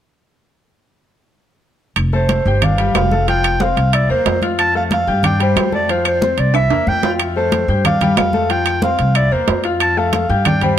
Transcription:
1.96 upright bass F1, high conga, high timbale, claves
2.13 grand piano A3 A4 A5, clarinet C5, high conga
2.29 high conga, high timbale, low timbale
2.46 upright bass G1, grand piano G4 G5 G6, high conga
2.62 grand piano D4 D5 D6, clarinet F5, high conga, low conga, high timbale, claves
2.78 grand piano G3 G4 G5, high conga, high timbale
2.95 upright bass F1, clarinet F5, high conga, high timbale, low timbale, claves
3.11 grand piano A3 A4 A5, high conga
3.27 grand piano F3 F4 F5, clarinet G5, high conga, high timbale
3.44 high conga, high timbale, claves
3.60 grand piano C4 C5 C6, clarinet F5, high conga, low timbale
3.77 upright bass C2, high conga, high timbale
3.93 grand piano E4 E5 E6, clarinet D5, high conga, high timbale, claves
4.09 upright bass E2, grand piano A#3 A#4 A#5, clarinet C5, high conga
4.26 upright bass F2, high conga, high timbale, low timbale
4.42 grand piano F4 F5 F6, high conga, high timbale
4.58 clarinet A5, high conga, high timbale, claves
4.75 grand piano A3 A4 A5, clarinet F5, high conga
4.91 clarinet F5, high conga, high timbale, low timbale
5.07 upright bass G2, grand piano G4 G5 G6, high conga
5.23 grand piano D4 D5 D6, clarinet G5, high conga, low conga, high timbale, claves
5.40 grand piano G3 G4 G5, clarinet C5, high conga, high timbale
5.56 upright bass F2, high conga, high timbale, low timbale, claves
5.72 grand piano A3 A4 A5, clarinet D5, high conga
5.89 grand piano F3 F4 F5, clarinet C5, high conga, high timbale
6.05 clarinet C5, high conga, high timbale, claves
6.21 grand piano C4 C5 C6, high conga, low timbale
6.38 upright bass C2, clarinet D5, high conga, high timbale
6.54 grand piano E4 E5 E6, clarinet E5, high conga, high timbale, claves
6.70 upright bass E2, grand piano A#3 A#4 A#5, high conga, high timbale
6.87 upright bass F2, clarinet G5, high conga
7.03 grand piano F4 F5 F6, high conga, low timbale
7.19 high conga, high timbale, claves
7.36 grand piano A3 A4 A5, clarinet C5, high conga
7.52 high conga, high timbale, low timbale
7.68 upright bass G2, grand piano G4 G5 G6, high conga
7.85 grand piano D4 D5 D6, clarinet F5, high conga, low conga, high timbale, claves
8.01 grand piano G3 G4 G5, high conga, low conga, high timbale
8.17 upright bass F2, clarinet F5, high conga, high timbale, low timbale, claves
8.33 grand piano A3 A4 A5, high conga
8.49 grand piano F3 F4 F5, clarinet G5, high conga, high timbale
8.66 high conga, high timbale, claves
8.82 grand piano C4 C5 C6, clarinet F5, high conga, low timbale
8.99 upright bass C2, high conga, high timbale
9.15 grand piano E4 E5 E6, clarinet D5, high conga, high timbale, claves
9.32 upright bass E2, grand piano A#3 A#4 A#5, clarinet C5, high conga
9.48 upright bass F2, high conga, high timbale, low timbale
9.64 grand piano F4 F5 F6, high timbale
9.80 clarinet A5, high conga, high timbale, claves
9.97 grand piano A3 A4 A5, clarinet F5, high conga
10.13 clarinet F5, high conga, high timbale, low timbale
10.29 upright bass G2, grand piano G4 G5 G6, high conga
10.45 grand piano D4 D5 D6, clarinet G5, high conga, low conga, high timbale, claves
10.61 grand piano G3 G4 G5, clarinet C5, high conga, low conga, high timbale

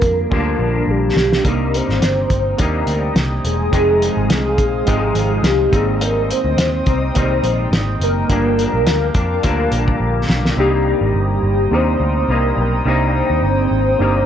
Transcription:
Already playing: clean electric guitar G2 D3 F3 A#3 D4, reed electric piano A#3 D4 F4 G4, soft synth lead A#4
0.02 picked electric bass F2, kick, closed hi-hat
0.30 picked electric bass D2, clean electric guitar G2 D3 F3 A#3 D4, reed electric piano A#3 D4 F4 G4, kick
0.59 picked electric bass A#1
0.88 picked electric bass A#1, soft synth lead G4
1.16 picked electric bass B1, snare
1.33 snare
1.44 picked electric bass C2, clean electric guitar C3 G3 A#3 D#4, reed electric piano A#3 D4 D#4 G4, soft synth lead A#4, ambient pad C5 G5 A#5 D#6, kick, closed hi-hat
1.74 soft synth lead C5, closed hi-hat
1.89 picked electric bass G#1, snare
2.01 picked electric bass G1, snare, closed hi-hat
2.30 picked electric bass G1, kick, closed hi-hat
2.58 picked electric bass D#2, clean electric guitar C3 G3 A#3, reed electric piano A#3 D4 D#4 G4, soft synth lead A#4, kick, closed hi-hat
2.62 clean electric guitar D#4
2.87 picked electric bass D2, closed hi-hat
3.16 picked electric bass C2, snare, closed hi-hat
3.45 picked electric bass E1, soft synth lead G#4, closed hi-hat
3.71 picked electric bass F1, clean electric guitar F2 C3 D#3 G#3, reed electric piano G#3 C4 D#4 G5, ambient pad D#5 F5, kick, closed hi-hat
3.76 clean electric guitar D#4
4.02 closed hi-hat
4.17 picked electric bass G#1
4.29 picked electric bass C2, snare, closed hi-hat
4.58 picked electric bass A#1, kick, closed hi-hat
4.85 picked electric bass G#1, clean electric guitar F2 C3 D#3 G#3 D#4, reed electric piano G#3 C4 D#4 G5, kick, closed hi-hat
5.15 picked electric bass G#1, closed hi-hat
5.43 picked electric bass C2, soft synth lead G4, snare, closed hi-hat
5.72 picked electric bass G#1, clean electric guitar G3 C4 D#4, reed electric piano A#3 C4 D#4 G4, soft synth lead G#4, ambient pad G5 D#6, kick, closed hi-hat
5.76 clean electric guitar G#2 D#3
6.01 soft synth lead A#4, closed hi-hat
6.31 soft synth lead C5, closed hi-hat
6.44 picked electric bass D2
6.57 picked electric bass D#2, snare, closed hi-hat
6.86 picked electric bass C2, clean electric guitar G3 C4 D#4, kick, closed hi-hat
7.14 picked electric bass C2, clean electric guitar G#2 D#3 G3 C4, reed electric piano A#3 C4 D#4 G4, soft synth lead C5, kick, closed hi-hat
7.19 clean electric guitar D#4
7.43 picked electric bass A#1, closed hi-hat
7.72 picked electric bass G#1, snare, closed hi-hat
8.00 picked electric bass F#1, soft synth lead A#4, closed hi-hat
8.29 picked electric bass G1, clean electric guitar G2 D3 F3 A#3 D4, reed electric piano A3 D4 F4 G4, ambient pad A#4 F5 D6, kick, closed hi-hat
8.35 reed electric piano A#3
8.59 closed hi-hat
8.74 picked electric bass A#1
8.86 picked electric bass D2, snare, closed hi-hat
9.14 picked electric bass F2, clean electric guitar F3 A#3 D4, kick, closed hi-hat
9.42 picked electric bass D2, clean electric guitar G2 D3 F3 A#3 D4, reed electric piano A#3 D4 F4 G4, kick, closed hi-hat
9.72 picked electric bass A#1, closed hi-hat
9.88 kick
10.00 picked electric bass A#1
10.29 picked electric bass B1, snare
10.45 snare
10.56 picked electric bass C2, clean electric guitar C3 G3 A#3, reed electric piano A#3 D4 D#4 G4, soft synth lead G4, ambient pad C5 G5 A#5 D#6
10.61 clean electric guitar D#4
10.87 soft synth lead G4
11.01 picked electric bass G#1
11.14 picked electric bass G1
11.43 picked electric bass G1
11.71 picked electric bass D#2, clean electric guitar C3 G3 A#3 D#4, reed electric piano A#3 D4 D#4 G4, soft synth lead C5
12.00 picked electric bass D2
12.29 picked electric bass C2, clean electric guitar C3 G3 A#3 D#4, soft synth lead A#4
12.57 picked electric bass B1, soft synth lead A#4
12.85 picked electric bass C2, clean electric guitar C3 G3 A#3 D#4, reed electric piano A#3 D4 D#4 G4, soft synth lead C5
13.30 picked electric bass D#2
13.43 picked electric bass G1
13.71 picked electric bass G#1
13.99 picked electric bass G1, clean electric guitar C3 G3 A#3 D#4, reed electric piano A#3 D4 D#4 G4

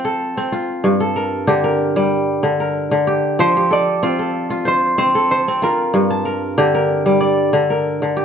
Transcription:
Already playing: kora F3 C4 F4 C5
0.05 kora A4
0.37 kora C4
0.52 kora F4
0.84 kora G2
1.00 kora A4
1.16 kora A#4
1.47 kora D3 G4
1.64 kora A#4
1.96 kora G3
2.43 kora D3
2.60 kora A#4
2.91 kora D3
3.07 kora G4
3.39 kora F3, harp C5
3.57 kora G4
3.71 kora A4, harp D5
4.03 kora C4 F4
4.19 kora A4
4.50 kora F4
4.65 kora C5, harp C5
4.98 kora C4, harp C5
5.15 kora A4
5.31 harp C5
5.48 kora C4
5.62 kora F4, harp A#4
5.94 kora G2
6.10 kora A5
6.25 kora A#4
6.58 kora D3 G4
6.75 kora A#4
7.06 kora G3
7.21 kora D5
7.53 kora D3
7.70 kora A#4
8.02 kora D3
8.17 kora G4

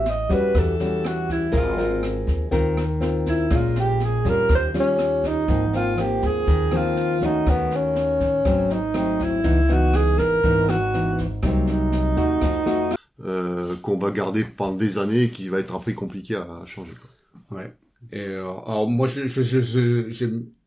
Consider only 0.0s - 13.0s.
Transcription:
Already playing: upright bass A1, nylon-string guitar A2, alto saxophone E5
0.06 alto saxophone D#5, snare
0.30 upright bass E2, nylon-string guitar G3 C#4 F#4, alto saxophone B4, kick, snare
0.55 upright bass E2, nylon-string guitar E3, alto saxophone A4, kick, cross-stick, snare
0.80 nylon-string guitar G3 C#4 F#4, snare
1.05 alto saxophone F#4, cross-stick, snare
1.29 alto saxophone E4, kick, snare
1.52 upright bass G#1, nylon-string guitar G#3 C4 F4 A#4, kick, snare
1.57 alto saxophone F4
1.77 nylon-string guitar C4 F4 A#4, snare
2.03 cross-stick, snare
2.27 upright bass D#2, kick, snare
2.51 upright bass D#2, nylon-string guitar D#3 C4 F4 A#4, kick, snare
2.77 cross-stick, snare
3.01 nylon-string guitar C4 F4 A#4, snare
3.26 alto saxophone E4, kick, snare
3.51 upright bass A#1, nylon-string guitar A#2 G#3 C#4 F4, kick, cross-stick, snare
3.55 alto saxophone F4
3.76 alto saxophone G4, snare
4.00 snare
4.05 alto saxophone G#4
4.25 upright bass F2, nylon-string guitar G3 C#4 F4, kick, snare
4.29 alto saxophone A#4
4.49 upright bass D#2, nylon-string guitar D#3, kick, cross-stick, snare
4.55 alto saxophone C5
4.74 nylon-string guitar G3 C#4 F4, snare
4.80 alto saxophone C#4
4.99 cross-stick, snare
5.24 alto saxophone D#4, kick, snare
5.48 upright bass G#1, nylon-string guitar G#2 F3 A#3 C4, kick, snare
5.73 nylon-string guitar F3 A#3 C4, alto saxophone F4, snare
5.98 nylon-string guitar F3 A#3 C4, alto saxophone G4, cross-stick, snare
6.22 upright bass D#2, alto saxophone G#4, kick, snare
6.47 upright bass D#2, nylon-string guitar D#3, kick, snare
6.71 nylon-string guitar F3 A#3 C4, cross-stick, snare
6.77 alto saxophone F4
6.97 snare
7.21 nylon-string guitar A3 C#4 F#4, alto saxophone D#4, kick, snare
7.46 upright bass D#2, nylon-string guitar D#3, alto saxophone B3, kick, cross-stick, snare
7.71 snare
7.75 alto saxophone C#4
7.96 snare
8.20 upright bass A2, kick, snare
8.45 upright bass G#1, nylon-string guitar G#2 F#3 A3 C4, kick, cross-stick, snare
8.70 alto saxophone D#4, snare
8.94 nylon-string guitar F#3 A3 C4, cross-stick, snare
9.20 alto saxophone E4, kick, snare
9.44 upright bass C#2, nylon-string guitar C#3 E3 B3 D#4, kick, snare
9.69 nylon-string guitar E3 B3 D#4, alto saxophone F#4, snare
9.94 alto saxophone G#4, cross-stick, snare
10.18 upright bass G#1, alto saxophone A#4, kick, snare
10.44 upright bass G#1, nylon-string guitar G#2 E3 B3 D#4, kick, snare
10.69 alto saxophone F#4, cross-stick, snare
10.94 nylon-string guitar E3 B3 D#4, snare
11.18 kick, snare
11.43 upright bass C2, nylon-string guitar C3 F#3 A#3 D#4, kick, cross-stick, snare
11.47 alto saxophone C4
11.67 alto saxophone D#4, snare
11.92 snare
12.16 upright bass D#2, nylon-string guitar A3 D#4 F#4, kick, snare
12.41 upright bass F2, nylon-string guitar F3, kick, cross-stick, snare
12.66 nylon-string guitar A3 D#4 F#4, snare
12.91 cross-stick, snare

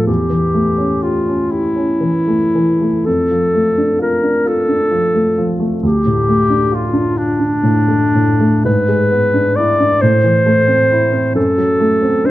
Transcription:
Already playing: grand piano A2 F3 D4 A4
0.07 grand piano E2, clarinet G4
0.30 grand piano E3
0.54 grand piano A3
0.78 grand piano C#4
1.03 clarinet F4, grand piano G4
1.27 grand piano C#4
1.51 clarinet E4, grand piano G4
1.76 grand piano C#4
2.01 grand piano E3
2.28 grand piano A3
2.55 grand piano E3
2.81 grand piano A3
3.06 grand piano F2, clarinet A4
3.31 grand piano F3
3.55 grand piano A3
3.78 grand piano D4
3.99 grand piano F4, clarinet A#4
4.23 grand piano D4
4.45 grand piano F4, clarinet A4
4.68 grand piano D4
4.91 grand piano F3
5.15 grand piano A3
5.38 grand piano F3
5.60 grand piano A3
5.83 grand piano D2, clarinet G4
6.06 grand piano A2
6.29 grand piano A3
6.50 grand piano D4
6.72 grand piano F4, clarinet F4
6.93 grand piano D4
7.16 clarinet D4, grand piano F4
7.39 grand piano D4
7.63 grand piano A2
7.88 grand piano A3
8.15 grand piano A2
8.41 grand piano A3
8.64 grand piano G#2, clarinet B4
8.88 grand piano G#3
9.11 grand piano B3
9.34 grand piano D4
9.56 grand piano E4, clarinet D5
9.80 grand piano D4
10.01 grand piano A2, clarinet C5
10.24 grand piano E3
10.46 grand piano A3
10.67 grand piano C4
10.92 grand piano E4
11.12 grand piano C4
11.35 grand piano F#2, clarinet A4
11.58 grand piano F#3
11.80 grand piano A3
12.02 grand piano C4
12.24 grand piano D4, clarinet C5

